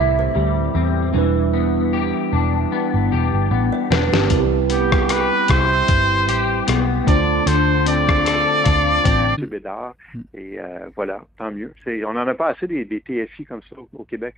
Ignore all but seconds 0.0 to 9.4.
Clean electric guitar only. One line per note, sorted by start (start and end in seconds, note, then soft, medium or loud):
0.00 1.15 A2 medium
0.00 0.35 G3 medium
0.00 0.74 C4 medium
0.00 2.32 E4 medium
0.35 1.13 G3 medium
0.75 1.23 C4 medium
1.14 4.64 E3 medium
1.54 2.72 B3 medium
1.93 3.12 G4 medium
2.33 3.89 D4 medium
2.72 3.51 B3 medium
3.12 5.09 G4 medium
3.51 4.70 B3 medium
3.91 4.39 D4 medium
4.70 5.89 B3 soft
5.09 6.27 G4 medium
5.49 7.16 E4 medium
6.29 7.16 G4 medium
6.67 7.16 B3 medium
7.07 7.45 D3 medium
7.46 9.37 D3 medium
7.86 9.03 C4 medium
8.25 9.37 A4 medium
8.64 9.37 F4 medium
9.04 9.37 C4 medium